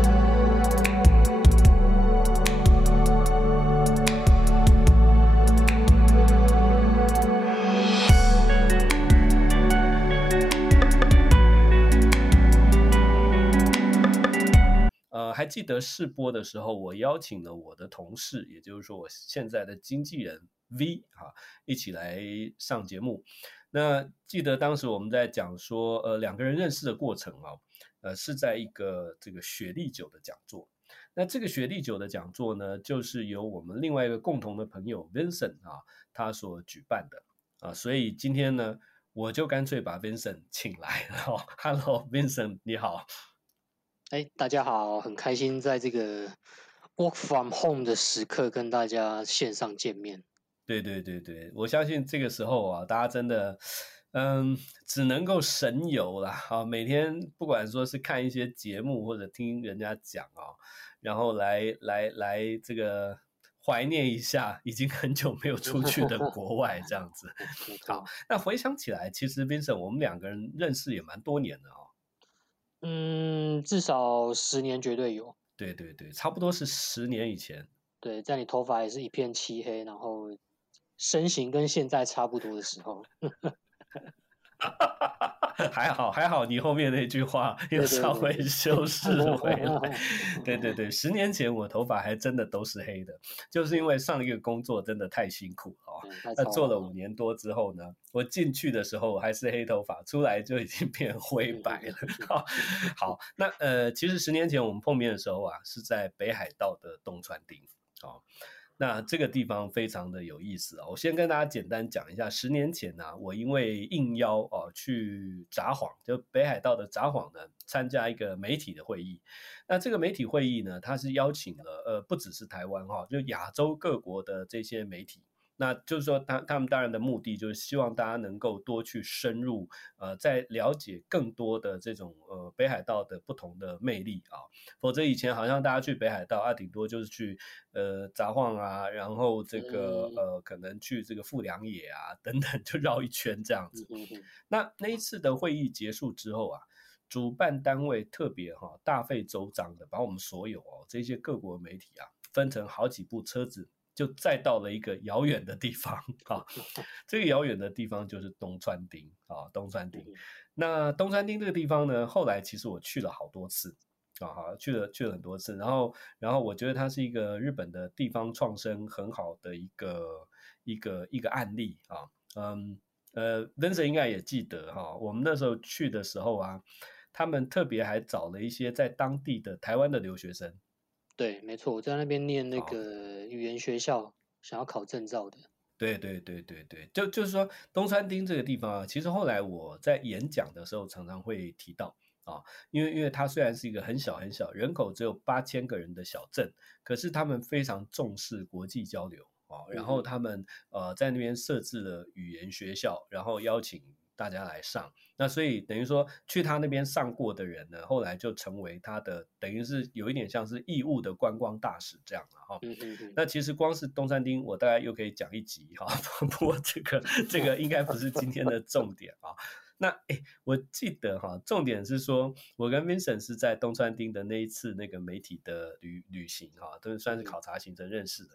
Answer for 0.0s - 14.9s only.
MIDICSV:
0, 0, Header, 1, 7, 480
1, 0, Start_track
1, 0, Key_signature, 2, "major"
1, 0, Tempo, 402685
1, 46, Time_signature, 4, 2, 24, 8
1, 17752, End_track
2, 0, Start_track
2, 0, Title_t, "Synth texture"
2, 0, Program_c, 0, 99
2, 0, Note_on_c, 0, 59, 81
2, 0, Note_on_c, 0, 66, 74
2, 0, Note_on_c, 0, 67, 76
2, 0, Note_on_c, 0, 73, 92
2, 1928, Note_off_c, 0, 59, 0
2, 1928, Note_off_c, 0, 67, 0
2, 1928, Note_off_c, 0, 73, 0
2, 1968, Note_on_c, 0, 73, 82
2, 1968, Note_on_c, 0, 74, 92
2, 5769, Note_off_c, 0, 73, 0
2, 5769, Note_off_c, 0, 74, 0
2, 5806, Note_on_c, 0, 59, 84
2, 5806, Note_on_c, 0, 67, 74
2, 5806, Note_on_c, 0, 73, 89
2, 9599, Note_off_c, 0, 66, 0
2, 9608, Note_off_c, 0, 59, 0
2, 9608, Note_off_c, 0, 67, 0
2, 9608, Note_off_c, 0, 73, 0
2, 9646, Note_on_c, 0, 73, 77
2, 9647, Note_on_c, 0, 62, 84
2, 9647, Note_on_c, 0, 78, 89
2, 13448, Note_off_c, 0, 62, 0
2, 13448, Note_off_c, 0, 73, 0
2, 13448, Note_off_c, 0, 78, 0
2, 13486, Note_on_c, 0, 78, 90
2, 13487, Note_on_c, 0, 55, 81
2, 13487, Note_on_c, 0, 61, 77
2, 13487, Note_on_c, 0, 71, 80
2, 17288, Note_off_c, 0, 55, 0
2, 17288, Note_off_c, 0, 61, 0
2, 17288, Note_off_c, 0, 71, 0
2, 17328, Note_on_c, 0, 62, 80
2, 17328, Note_on_c, 0, 73, 75
2, 17752, Note_off_c, 0, 62, 0
2, 17752, Note_off_c, 0, 73, 0
2, 17752, Note_off_c, 0, 78, 0
2, 17752, End_track
3, 0, Start_track
3, 0, Title_t, "Clean electric guitar"
3, 0, Program_c, 1, 27
3, 9647, Note_on_c, 1, 78, 107
3, 10126, Note_on_c, 1, 73, 87
3, 10368, Note_on_c, 1, 66, 84
3, 10613, Note_on_c, 1, 62, 96
3, 10845, Note_on_c, 1, 57, 70
3, 11087, Note_off_c, 1, 78, 0
3, 11332, Note_on_c, 1, 74, 85
3, 11563, Note_off_c, 1, 74, 0
3, 11566, Note_off_c, 1, 73, 0
3, 11567, Note_on_c, 1, 78, 109
3, 11807, Note_off_c, 1, 66, 0
3, 12047, Note_on_c, 1, 73, 91
3, 12050, Note_off_c, 1, 62, 0
3, 12286, Note_off_c, 1, 57, 0
3, 12288, Note_on_c, 1, 66, 80
3, 12526, Note_on_c, 1, 62, 89
3, 12763, Note_on_c, 1, 61, 76
3, 13007, Note_off_c, 1, 78, 0
3, 13245, Note_on_c, 1, 74, 96
3, 13481, Note_off_c, 1, 74, 0
3, 13485, Note_off_c, 1, 61, 0
3, 13485, Note_on_c, 1, 71, 115
3, 13486, Note_off_c, 1, 62, 0
3, 13487, Note_off_c, 1, 66, 0
3, 13487, Note_off_c, 1, 73, 0
3, 13965, Note_on_c, 1, 66, 88
3, 14208, Note_on_c, 1, 61, 79
3, 14450, Note_on_c, 1, 59, 92
3, 14690, Note_on_c, 1, 55, 74
3, 14926, Note_off_c, 1, 71, 0
3, 15160, Note_off_c, 1, 66, 0
3, 15165, Note_on_c, 1, 67, 87
3, 15401, Note_on_c, 1, 71, 106
3, 15647, Note_off_c, 1, 61, 0
3, 15879, Note_off_c, 1, 59, 0
3, 15883, Note_on_c, 1, 66, 94
3, 16128, Note_off_c, 1, 55, 0
3, 16136, Note_on_c, 1, 61, 82
3, 16365, Note_on_c, 1, 59, 95
3, 16605, Note_off_c, 1, 67, 0
3, 16610, Note_on_c, 1, 55, 78
3, 16844, Note_off_c, 1, 71, 0
3, 17082, Note_off_c, 1, 55, 0
3, 17087, Note_on_c, 1, 67, 91
3, 17325, Note_off_c, 1, 59, 0
3, 17325, Note_off_c, 1, 66, 0
3, 17326, Note_off_c, 1, 67, 0
3, 17327, Note_on_c, 1, 78, 108
3, 17331, Note_off_c, 1, 61, 0
3, 17752, Note_off_c, 1, 78, 0
3, 17752, End_track
4, 0, Start_track
4, 0, Title_t, "Ambient pad"
4, 0, Program_c, 2, 92
4, 0, Note_on_c, 2, 55, 75
4, 0, Note_on_c, 2, 57, 75
4, 0, Note_on_c, 2, 69, 93
4, 0, Note_on_c, 2, 71, 75
4, 0, Note_on_c, 2, 78, 90
4, 1919, Note_off_c, 2, 57, 0
4, 1919, Note_off_c, 2, 69, 0
4, 1927, Note_off_c, 2, 71, 0
4, 1928, Note_off_c, 2, 55, 0
4, 1964, Note_on_c, 2, 50, 81
4, 1965, Note_on_c, 2, 57, 77
4, 1965, Note_on_c, 2, 69, 78
4, 5758, Note_off_c, 2, 78, 0
4, 5767, Note_off_c, 2, 50, 0
4, 5804, Note_on_c, 2, 78, 88
4, 5805, Note_on_c, 2, 55, 74
4, 5805, Note_on_c, 2, 71, 73
4, 9598, Note_off_c, 2, 57, 0
4, 9598, Note_off_c, 2, 69, 0
4, 9607, Note_off_c, 2, 55, 0
4, 9607, Note_off_c, 2, 71, 0
4, 9607, Note_off_c, 2, 78, 0
4, 9645, Note_on_c, 2, 57, 78
4, 9645, Note_on_c, 2, 66, 90
4, 9646, Note_on_c, 2, 50, 83
4, 13447, Note_off_c, 2, 66, 0
4, 13448, Note_off_c, 2, 50, 0
4, 13488, Note_on_c, 2, 55, 82
4, 17289, Note_off_c, 2, 55, 0
4, 17325, Note_on_c, 2, 66, 93
4, 17326, Note_on_c, 2, 50, 85
4, 17752, Note_off_c, 2, 50, 0
4, 17752, Note_off_c, 2, 57, 0
4, 17752, Note_off_c, 2, 66, 0
4, 17752, End_track
5, 0, Start_track
5, 0, Title_t, "808-style bass"
5, 0, Program_c, 3, 38
5, 0, Note_on_c, 3, 33, 103
5, 1199, Note_off_c, 3, 33, 0
5, 1247, Note_on_c, 3, 33, 103
5, 1477, Note_off_c, 3, 33, 0
5, 1724, Note_on_c, 3, 33, 99
5, 1955, Note_off_c, 3, 33, 0
5, 1966, Note_on_c, 3, 26, 108
5, 3118, Note_off_c, 3, 26, 0
5, 3167, Note_on_c, 3, 26, 101
5, 5039, Note_off_c, 3, 26, 0
5, 5087, Note_on_c, 3, 26, 99
5, 5547, Note_off_c, 3, 26, 0
5, 5564, Note_on_c, 3, 26, 99
5, 5795, Note_off_c, 3, 26, 0
5, 5806, Note_on_c, 3, 33, 113
5, 6958, Note_off_c, 3, 33, 0
5, 7007, Note_on_c, 3, 33, 104
5, 8639, Note_off_c, 3, 33, 0
5, 9647, Note_on_c, 3, 26, 118
5, 10799, Note_off_c, 3, 26, 0
5, 10848, Note_on_c, 3, 26, 102
5, 12719, Note_off_c, 3, 26, 0
5, 12767, Note_on_c, 3, 26, 100
5, 13228, Note_off_c, 3, 26, 0
5, 13244, Note_on_c, 3, 26, 103
5, 13476, Note_off_c, 3, 26, 0
5, 13486, Note_on_c, 3, 33, 113
5, 14638, Note_off_c, 3, 33, 0
5, 14688, Note_on_c, 3, 33, 101
5, 16319, Note_off_c, 3, 33, 0
5, 17326, Note_on_c, 3, 26, 119
5, 17752, Note_off_c, 3, 26, 0
5, 17752, End_track
6, 0, Start_track
6, 0, Title_t, "Reverse cymbal"
6, 0, Program_c, 4, 119
6, 8686, Note_on_c, 4, 60, 82
6, 9646, Note_off_c, 4, 60, 0
6, 17752, End_track
7, 0, Start_track
7, 0, Title_t, "Drums"
7, 46, Note_on_c, 9, 42, 71
7, 165, Note_off_c, 9, 42, 0
7, 766, Note_on_c, 9, 42, 60
7, 846, Note_off_c, 9, 42, 0
7, 846, Note_on_c, 9, 42, 63
7, 926, Note_off_c, 9, 42, 0
7, 926, Note_on_c, 9, 42, 60
7, 1008, Note_off_c, 9, 42, 0
7, 1008, Note_on_c, 9, 42, 77
7, 1019, Note_on_c, 9, 26, 116
7, 1127, Note_off_c, 9, 42, 0
7, 1138, Note_off_c, 9, 26, 0
7, 1247, Note_on_c, 9, 36, 96
7, 1248, Note_on_c, 9, 42, 77
7, 1367, Note_off_c, 9, 36, 0
7, 1367, Note_off_c, 9, 42, 0
7, 1489, Note_on_c, 9, 42, 79
7, 1608, Note_off_c, 9, 42, 0
7, 1724, Note_on_c, 9, 36, 90
7, 1725, Note_on_c, 9, 42, 62
7, 1806, Note_off_c, 9, 42, 0
7, 1806, Note_on_c, 9, 42, 64
7, 1844, Note_off_c, 9, 36, 0
7, 1886, Note_off_c, 9, 42, 0
7, 1886, Note_on_c, 9, 42, 64
7, 1966, Note_off_c, 9, 42, 0
7, 1966, Note_on_c, 9, 36, 103
7, 1966, Note_on_c, 9, 42, 76
7, 2085, Note_off_c, 9, 36, 0
7, 2085, Note_off_c, 9, 42, 0
7, 2686, Note_on_c, 9, 42, 74
7, 2805, Note_off_c, 9, 42, 0
7, 2806, Note_on_c, 9, 42, 43
7, 2925, Note_off_c, 9, 42, 0
7, 2927, Note_on_c, 9, 42, 76
7, 2939, Note_on_c, 9, 26, 115
7, 3047, Note_off_c, 9, 42, 0
7, 3058, Note_off_c, 9, 26, 0
7, 3167, Note_on_c, 9, 36, 95
7, 3167, Note_on_c, 9, 42, 80
7, 3286, Note_off_c, 9, 36, 0
7, 3286, Note_off_c, 9, 42, 0
7, 3408, Note_on_c, 9, 42, 77
7, 3527, Note_off_c, 9, 42, 0
7, 3646, Note_on_c, 9, 42, 74
7, 3765, Note_off_c, 9, 42, 0
7, 3886, Note_on_c, 9, 42, 72
7, 4005, Note_off_c, 9, 42, 0
7, 4603, Note_on_c, 9, 46, 56
7, 4605, Note_on_c, 9, 42, 74
7, 4722, Note_off_c, 9, 46, 0
7, 4724, Note_off_c, 9, 42, 0
7, 4725, Note_on_c, 9, 42, 43
7, 4845, Note_off_c, 9, 42, 0
7, 4847, Note_on_c, 9, 42, 76
7, 4858, Note_on_c, 9, 26, 118
7, 4966, Note_off_c, 9, 42, 0
7, 4978, Note_off_c, 9, 26, 0
7, 5087, Note_on_c, 9, 36, 91
7, 5088, Note_on_c, 9, 42, 78
7, 5206, Note_off_c, 9, 36, 0
7, 5207, Note_off_c, 9, 42, 0
7, 5329, Note_on_c, 9, 42, 78
7, 5448, Note_off_c, 9, 42, 0
7, 5564, Note_on_c, 9, 36, 94
7, 5567, Note_on_c, 9, 42, 73
7, 5683, Note_off_c, 9, 36, 0
7, 5686, Note_off_c, 9, 42, 0
7, 5806, Note_on_c, 9, 36, 108
7, 5806, Note_on_c, 9, 42, 73
7, 5925, Note_off_c, 9, 36, 0
7, 5925, Note_off_c, 9, 42, 0
7, 6526, Note_on_c, 9, 42, 77
7, 6646, Note_off_c, 9, 42, 0
7, 6646, Note_on_c, 9, 42, 45
7, 6766, Note_off_c, 9, 42, 0
7, 6767, Note_on_c, 9, 42, 74
7, 6778, Note_on_c, 9, 26, 120
7, 6886, Note_off_c, 9, 42, 0
7, 6897, Note_off_c, 9, 26, 0
7, 7008, Note_on_c, 9, 36, 95
7, 7008, Note_on_c, 9, 42, 81
7, 7127, Note_off_c, 9, 36, 0
7, 7128, Note_off_c, 9, 42, 0
7, 7249, Note_on_c, 9, 42, 77
7, 7369, Note_off_c, 9, 42, 0
7, 7488, Note_on_c, 9, 42, 69
7, 7607, Note_off_c, 9, 42, 0
7, 7728, Note_on_c, 9, 42, 70
7, 7847, Note_off_c, 9, 42, 0
7, 8447, Note_on_c, 9, 42, 59
7, 8526, Note_off_c, 9, 42, 0
7, 8526, Note_on_c, 9, 42, 60
7, 8607, Note_off_c, 9, 42, 0
7, 8607, Note_on_c, 9, 42, 59
7, 8726, Note_off_c, 9, 42, 0
7, 9646, Note_on_c, 9, 36, 111
7, 9647, Note_on_c, 9, 42, 77
7, 9647, Note_on_c, 9, 49, 107
7, 9766, Note_off_c, 9, 36, 0
7, 9766, Note_off_c, 9, 42, 0
7, 9766, Note_off_c, 9, 49, 0
7, 10367, Note_on_c, 9, 42, 74
7, 10486, Note_off_c, 9, 42, 0
7, 10487, Note_on_c, 9, 42, 44
7, 10606, Note_off_c, 9, 42, 0
7, 10608, Note_on_c, 9, 42, 78
7, 10619, Note_on_c, 9, 26, 122
7, 10727, Note_off_c, 9, 42, 0
7, 10739, Note_off_c, 9, 26, 0
7, 10848, Note_on_c, 9, 36, 97
7, 10849, Note_on_c, 9, 42, 77
7, 10967, Note_off_c, 9, 36, 0
7, 10968, Note_off_c, 9, 42, 0
7, 11090, Note_on_c, 9, 42, 78
7, 11209, Note_off_c, 9, 42, 0
7, 11327, Note_on_c, 9, 42, 74
7, 11447, Note_off_c, 9, 42, 0
7, 11568, Note_on_c, 9, 42, 77
7, 11687, Note_off_c, 9, 42, 0
7, 12285, Note_on_c, 9, 46, 59
7, 12287, Note_on_c, 9, 42, 74
7, 12404, Note_off_c, 9, 46, 0
7, 12406, Note_off_c, 9, 42, 0
7, 12407, Note_on_c, 9, 42, 45
7, 12527, Note_off_c, 9, 42, 0
7, 12528, Note_on_c, 9, 42, 80
7, 12539, Note_on_c, 9, 26, 122
7, 12647, Note_off_c, 9, 42, 0
7, 12658, Note_off_c, 9, 26, 0
7, 12768, Note_on_c, 9, 36, 100
7, 12769, Note_on_c, 9, 42, 81
7, 12887, Note_off_c, 9, 36, 0
7, 12888, Note_off_c, 9, 42, 0
7, 12897, Note_on_c, 9, 37, 95
7, 13008, Note_on_c, 9, 42, 80
7, 13016, Note_off_c, 9, 37, 0
7, 13127, Note_off_c, 9, 42, 0
7, 13136, Note_on_c, 9, 37, 103
7, 13244, Note_on_c, 9, 36, 96
7, 13246, Note_on_c, 9, 42, 75
7, 13255, Note_off_c, 9, 37, 0
7, 13363, Note_off_c, 9, 36, 0
7, 13365, Note_off_c, 9, 42, 0
7, 13485, Note_on_c, 9, 42, 76
7, 13486, Note_on_c, 9, 36, 114
7, 13604, Note_off_c, 9, 42, 0
7, 13605, Note_off_c, 9, 36, 0
7, 14205, Note_on_c, 9, 42, 76
7, 14325, Note_off_c, 9, 42, 0
7, 14326, Note_on_c, 9, 42, 45
7, 14445, Note_off_c, 9, 42, 0
7, 14447, Note_on_c, 9, 42, 77
7, 14458, Note_on_c, 9, 26, 121
7, 14566, Note_off_c, 9, 42, 0
7, 14577, Note_off_c, 9, 26, 0
7, 14687, Note_on_c, 9, 36, 98
7, 14688, Note_on_c, 9, 42, 81
7, 14807, Note_off_c, 9, 36, 0
7, 14807, Note_off_c, 9, 42, 0
7, 14929, Note_on_c, 9, 42, 78
7, 15048, Note_off_c, 9, 42, 0
7, 15167, Note_on_c, 9, 42, 78
7, 15286, Note_off_c, 9, 42, 0
7, 15407, Note_on_c, 9, 42, 72
7, 15526, Note_off_c, 9, 42, 0
7, 16127, Note_on_c, 9, 42, 66
7, 16206, Note_off_c, 9, 42, 0
7, 16206, Note_on_c, 9, 42, 64
7, 16286, Note_off_c, 9, 42, 0
7, 16286, Note_on_c, 9, 42, 65
7, 16368, Note_off_c, 9, 42, 0
7, 16368, Note_on_c, 9, 42, 79
7, 16379, Note_on_c, 9, 26, 120
7, 16487, Note_off_c, 9, 42, 0
7, 16498, Note_off_c, 9, 26, 0
7, 16608, Note_on_c, 9, 42, 76
7, 16727, Note_off_c, 9, 42, 0
7, 16737, Note_on_c, 9, 37, 92
7, 16850, Note_on_c, 9, 42, 79
7, 16856, Note_off_c, 9, 37, 0
7, 16969, Note_off_c, 9, 42, 0
7, 16978, Note_on_c, 9, 37, 108
7, 17087, Note_on_c, 9, 42, 64
7, 17097, Note_off_c, 9, 37, 0
7, 17167, Note_off_c, 9, 42, 0
7, 17167, Note_on_c, 9, 42, 66
7, 17247, Note_off_c, 9, 42, 0
7, 17247, Note_on_c, 9, 42, 67
7, 17326, Note_on_c, 9, 36, 112
7, 17327, Note_off_c, 9, 42, 0
7, 17327, Note_on_c, 9, 42, 75
7, 17445, Note_off_c, 9, 36, 0
7, 17446, Note_off_c, 9, 42, 0
7, 17752, End_track
0, 0, End_of_file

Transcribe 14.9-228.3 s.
呃，还记得试播的时候，我邀请了我的同事，也就是说我现在的经纪人 V 啊，一起来上节目。那记得当时我们在讲说，呃，两个人认识的过程啊，呃，是在一个这个雪莉酒的讲座。那这个雪莉酒的讲座呢，就是由我们另外一个共同的朋友 Vincent 啊，他所举办的 啊，所以今天呢，我就干脆把 Vincent 请来了。Hello Vincent，你好。哎，大家好，很开心在这个 Work from Home 的时刻跟大家线上见面。对对对对，我相信这个时候啊，大家真的。嗯，只能够神游了。啊！每天不管说是看一些节目或者听人家讲啊，然后来来来这个怀念一下已经很久没有出去的国外这样子。好，那回想起来，其实 Vincent 我们两个人认识也蛮多年的哦。嗯，至少十年绝对有。对对对，差不多是十年以前。对，在你头发也是一片漆黑，然后身形跟现在差不多的时候。还 好还好，你后面那句话又稍微修饰回来。对对对，十年前我头发还真的都是黑的，就是因为上一个工作真的太辛苦了。那做了五年多之后呢，我进去的时候还是黑头发，出来就已经变灰白了。好，那呃，其实十年前我们碰面的时候啊，是在北海道的东川町。好。那这个地方非常的有意思啊！我先跟大家简单讲一下，十年前呢、我因为应邀哦去札幌，就北海道的札幌呢，参加一个媒体的会议。那这个媒体会议呢，它是邀请了呃不只是台湾哈，就亚洲各国的这些媒体。那就是说，他他们当然的目的就是希望大家能够多去深入，呃，在了解更多的这种呃北海道的不同的魅力啊。否则以前好像大家去北海道啊，顶多就是去呃札幌啊，然后这个呃可能去这个富良野啊等等，就绕一圈这样子。那那一次的会议结束之后啊，主办单位特别哈、啊、大费周章的把我们所有哦这些各国媒体啊分成好几部车子。就再到了一个遥远的地方啊，这个遥远的地方就是东川町啊，东川町。那东川町这个地方呢，后来其实我去了好多次啊，去了去了很多次。然后，然后我觉得它是一个日本的地方创生很好的一个一个一个案例啊。嗯，呃，Vincent 应该也记得哈，我们那时候去的时候啊，他们特别还找了一些在当地的台湾的留学生。对，没错，我在那边念那个语言学校，想要考证照的。对对对对对，就就是说东川町这个地方啊，其实后来我在演讲的时候常常会提到啊，因为因为它虽然是一个很小很小，人口只有八千个人的小镇，可是他们非常重视国际交流啊，然后他们呃在那边设置了语言学校，然后邀请。大家来上。那所以等于说去他那边上过的人呢，后来就成为他的等于是有一点像是义务的观光大使这样了哈。嗯嗯嗯。那其实光是东餐厅，我大概又可以讲一集哈。不过这个这个应该不是今天的重点啊。那诶，我记得哈，重点是说，我跟 Vincent 是在东川町的那一次那个媒体的旅旅行哈，都是算是考察行程认识的。